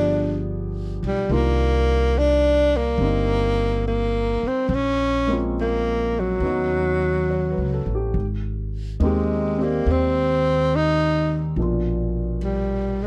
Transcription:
Already playing: G1 F3 B3 D4 G4 G#4
1.03 B1 G3
1.29 C2 D#3 G3 A#3 D4 F4
2.19 D4
2.77 A#3
2.98 G1 G3 C4
3.03 D#4
3.88 A#3
4.43 muted upright bass stroke
4.48 C4
4.68 A#1 C4
4.75 C#4
5.27 G#3 A#3 C4 C#4
5.32 F4
5.61 A#3
6.20 F#3
6.40 D#2 F#3 B3 C#4
6.44 D#4 F#4
7.30 C#5
7.51 B4
7.58 C#2
7.73 A4
7.86 A1
7.95 G4
8.14 G#1
9.00 D#2 G#3 A#3 C4 D#4
9.05 G4
9.58 C4 G4 D5
9.63 A#3
9.87 D#2
9.91 C4
10.76 D#4
11.56 A#1 A#2 B2 F3 D4
11.62 F4
12.44 G3
13.03 G#3

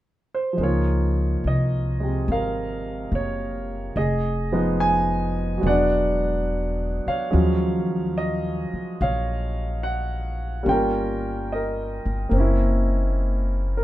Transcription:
0.34 C5
0.53 F3
0.57 C#2 G#3 A#3
0.63 D#4 F4 C#5
1.44 C2 D#5
2.00 C3 G#3
2.28 G#1 A#4 F5
3.12 F#1 C#5
3.96 F1 G#4 D#5
4.52 F3 G#3 B3 D#4
4.80 G#5
5.57 F#3 G#3
5.63 E1 B3 F#5
5.67 D4 D5
7.06 C#5 F5, muted upright bass stroke
7.31 D#2 F3 F#3 G#3 C#4
8.18 D#5
8.73 muted upright bass stroke
9.01 A#1 C#5 F5
9.83 F#5
10.63 G1 G3 A#3 C#4
10.67 F4 A#4 G5
11.52 A#4 D#5
12.05 G1
12.29 F#1 A#3 C4
12.37 C#4 E4
13.77 A#4

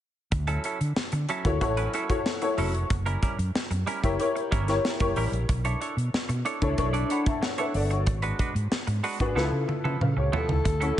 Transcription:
0.32 D2, muted clean electric guitar stroke, kick, closed hi-hat
0.47 F#3 C#4 E4 A4, closed hi-hat
0.64 F#3 C#4 E4 A4, closed hi-hat
0.81 D3, closed hi-hat
0.96 muted fretless electric bass stroke, snare
1.12 D3, muted clean electric guitar stroke, closed hi-hat
1.29 F#3 C#4 E4 A4, closed hi-hat
1.45 D2 E4 F#4 A4 C#5, muted clean electric guitar stroke, kick, closed hi-hat
1.61 A1 E4 F#4 A4 C#5, muted clean electric guitar stroke, kick, closed hi-hat
1.77 F#3 C#4 E4 B4, closed hi-hat
1.94 F#3 C#4 E4 A4, closed hi-hat
2.09 E4 F#4 A4 C#5, muted clean electric guitar stroke, kick, closed hi-hat
2.26 snare
2.42 E4 F#4 A4 C#5, muted clean electric guitar stroke, closed hi-hat
2.58 F1 F#3 C#4 E4 A4, open hi-hat
2.74 muted clean electric guitar stroke, closed hi-hat
2.90 F#1, muted clean electric guitar stroke, kick, closed hi-hat
3.06 G3 C#4 E4 A#4, closed hi-hat
3.22 G3 C#4 E4 A#4, kick, closed hi-hat
3.39 F#2, muted clean electric guitar stroke, closed hi-hat
3.55 muted fretless electric bass stroke, snare
3.70 F#2, muted clean electric guitar stroke, closed hi-hat
3.87 G3 C#4 E4 A#4, closed hi-hat
4.03 F#1 E4 G4 A#4 C#5, muted clean electric guitar stroke, kick, closed hi-hat
4.19 E4 G4 A#4 C#5, closed hi-hat
4.36 muted clean electric guitar stroke, closed hi-hat
4.51 G1 G3 C#4 E4 A#4, kick, closed hi-hat
4.68 E4 G4 A#4 C#5, muted clean electric guitar stroke, snare, closed hi-hat
4.85 snare
5.00 F#1 E4 G4 A#4 C#5, muted clean electric guitar stroke, kick, closed hi-hat
5.16 A1 G3 C#4 E4 A#4, open hi-hat
5.32 A#1, muted clean electric guitar stroke, closed hi-hat
5.49 B1, muted clean electric guitar stroke, kick, closed hi-hat
5.65 D4 E4 A4 C#5, closed hi-hat
5.81 D4 E4 A4 C#5, closed hi-hat
5.97 B2, muted clean electric guitar stroke, closed hi-hat
6.13 muted fretless electric bass stroke, snare
6.29 B2, muted clean electric guitar stroke, closed hi-hat
6.45 D4 E4 A4 C#5, closed hi-hat
6.61 C#2 D4 E4 A4 C#5, muted clean electric guitar stroke, kick, closed hi-hat
6.78 B1 D4 E4 A4 C#5, muted clean electric guitar stroke, kick, closed hi-hat
6.93 D4 E4 A4 D5, closed hi-hat
7.10 D4 E4 A4 C#5 F#5 B5, closed hi-hat
7.26 E5 A5, kick, closed hi-hat
7.42 C#5 F#5, muted clean electric guitar stroke, snare
7.58 D4 E4 A4 B4 C#5 E5, closed hi-hat
7.74 G1 A4 D5, muted clean electric guitar stroke, open hi-hat
7.91 F#4 C#5, muted clean electric guitar stroke, closed hi-hat
8.07 G#1, muted clean electric guitar stroke, kick, closed hi-hat
8.22 G#3 D4 F#4 B4, closed hi-hat
8.39 G#3 D4 F#4 B4, kick, closed hi-hat
8.55 G#2, muted clean electric guitar stroke, closed hi-hat
8.71 muted fretless electric bass stroke, snare
8.87 G#2, muted clean electric guitar stroke, closed hi-hat
9.03 G#3 D4 F#4 B4, open hi-hat
9.20 G#1 D4 F#4 G#4 B4, kick, closed hi-hat
9.35 C#2 F3 B3 E4 F4 A4 B4, snare
9.52 C#3, muted clean electric guitar stroke
9.68 muted clean electric guitar stroke, high tom
9.84 C#3 F3 B3 E4 A4, high tom
10.00 C#3 B4 F5, mid tom
10.16 C#2 G4 C#5, muted clean electric guitar stroke
10.32 F3 B3 E4 A4, floor tom
10.37 A4
10.48 C#2 E4 A4, muted clean electric guitar stroke, floor tom
10.64 D2, muted clean electric guitar stroke, kick, closed hi-hat
10.80 F#3 C#4 E4 F#4 A4, closed hi-hat

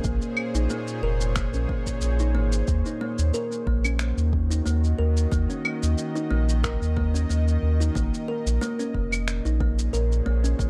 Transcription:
Already playing: A#2 G#4 C5 C#5
0.04 A#1 A#3, kick, cabasa
0.22 cabasa
0.37 claves
0.55 A#1 D#4, cabasa
0.70 A#3, cabasa
0.87 cabasa
1.02 F1 A#4
1.21 cabasa
1.36 A#3, finger snap, kick, cabasa
1.53 A#1 C#4, cabasa
1.69 A#3, kick
1.86 kick, cabasa
2.01 A#1, cabasa
2.19 D#4, cabasa
2.35 G#1 A#3
2.52 cabasa
2.67 D#2 D#3, kick, cabasa
2.85 D#4, cabasa
3.01 A#3
3.18 D#2, cabasa
3.25 F#4
3.34 A#4, cabasa
3.52 cabasa
3.67 A#1 A#3, kick
3.80 D#5
3.85 C#4, cabasa, claves
3.99 A#3, finger snap, cabasa
4.17 D#2, cabasa
4.33 kick
4.51 D#4, cabasa
4.66 D#2 A#3, cabasa
4.84 cabasa
4.94 A#4
4.99 D#2 A#4
5.17 cabasa
5.32 D#2 A#3, kick, cabasa
5.50 C#4, cabasa
5.65 A#3, claves
5.83 D#2, cabasa
5.98 cabasa
6.15 D#4, cabasa
6.31 A#1 A#3
6.49 cabasa
6.64 A#4, finger snap, kick, cabasa
6.82 D#2, cabasa
6.97 A#3, kick
7.14 C#4, cabasa
7.29 D#2 A#3, cabasa
7.48 cabasa
7.63 D#2
7.80 D#4, cabasa
7.95 A#1 A#2 A#3, kick, cabasa
8.14 cabasa
8.28 A#4
8.46 A#1, cabasa
8.61 A#3, cabasa
8.73 C#5
8.79 C#4, cabasa
8.88 G#4
8.94 F1 A#3, kick
9.12 cabasa, claves
9.25 C5, finger snap, cabasa
9.45 A#1 D#4, cabasa
9.60 A#3, kick
9.79 cabasa
9.93 A#1 A#4, cabasa
10.12 cabasa
10.26 A#1 A#3
10.44 C#4, cabasa
10.59 A#1 A#3, kick, cabasa

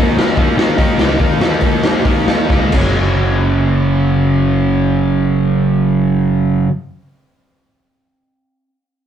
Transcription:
Already playing: D#2 D#3
0.00 A#3 D#4
0.17 D#2 D#3 A#3 D#4, snare
0.36 D#2 D#3 A#3 D#4, kick, open hi-hat
0.57 D#3 A#3 D#4, snare
0.78 D#3 A#3 D#4, kick, open hi-hat
0.98 C#2 D#3 A#3 D#4, snare
1.20 D#2 D#3 A#3 D#4, kick, open hi-hat
1.40 D#2 D#3 A#3 D#4, snare
1.61 D#2 D#3 A#3 D#4, kick, open hi-hat
1.83 D#2 D#3 A#3 D#4, snare
2.04 D#2 D#3 A#3 D#4, kick, open hi-hat
2.27 D#2 D#3 A#3 D#4, snare
2.49 C#2 D#3 A#3 D#4, kick, snare
2.71 F#1 F#2 C#3 F#3, kick, crash

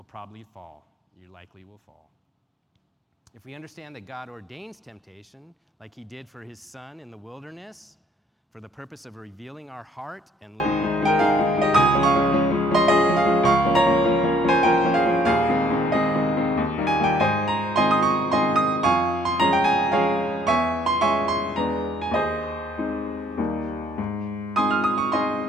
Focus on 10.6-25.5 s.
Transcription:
Already playing: D#3 G#3 D#4 C5 D#5 G#5 C6
10.64 D#3 G#3 D#4
10.82 D#3 G#3 D#4
11.02 D#3 G#3 D#4 G5
11.07 A#4
11.19 D#3 G#3 D#4 G#4 F5
11.39 D#3 G#3 D#4
11.57 D#3 G#3 D#4
11.62 G4 D#5
11.74 C#2 G#5 D#6
11.94 F3 G#3 C#4
12.03 F5 C#6
12.15 F3 G#3 C#4
12.32 F3 G#3 C#4
12.50 F3 G#3 C#4
12.71 F3 G#3 C#4 C6
12.75 D#5
12.88 F3 G#3 C#4 G#4 D#5
13.09 F3 G#3 C#4
13.16 G#4 F5
13.25 F3 G#3 C#4
13.44 C#2 F5 C#6
13.65 F3 A#3 C#4
13.75 C#5 A#5
13.86 F3 A#3 C#4
14.05 F3 A#3 C#4
14.23 F3 A#3 C#4
14.44 F3 A#3 C#4
14.48 C5 G#5
14.63 F3 A#3 C#4 A#4 G5
14.85 F3 A#3 C#4
14.94 G#4 F5
15.05 F3 A#3 C#4
15.25 D#1 D#2 G#4 F5
15.48 D#3 G#3 C4
15.70 D#3 G#3 C4
15.92 D#3 G#3 C4 G#4 D#5
16.15 D#3 G#3 C4
16.37 D#3 G#3 C4
16.57 D#2
16.78 D#3 G3 A#3
16.87 G#5
16.99 D#3 G3 A#3
17.04 G5
17.20 G#2 C5 D#5 G#5
17.48 A#5
17.76 D#3 G#3 C4 D#5 G#5 C6
17.91 D#6
18.03 C#6
18.32 D#3 G#3 C4 D#5 G#5 C6
18.56 D#6
18.83 F2 F5 G#5 C#6
19.25 C6
19.40 F3 G#3 C#4 A#5
19.53 G5
19.64 G#5
19.92 F3 G#3 C#4 G#4 C#5 F5
20.47 E2 E5 G#5 C#6
20.86 C6
21.01 G#3 C#4 E5 G#5 C#6
21.28 C6
21.56 E2 G#3 B3 D4 A#5
22.01 G#5
22.11 D#2 D#5
22.15 G#4 C5
22.78 G#3 C4 D#4
23.38 D#2 G3 A#3 D#4
23.98 G#2
24.56 G#3 C4 D#4 G#5 C6 D#6
24.71 F6
24.84 D#6
24.98 C#6
25.12 G#3 C4 D#4 D#5 G#5 C6

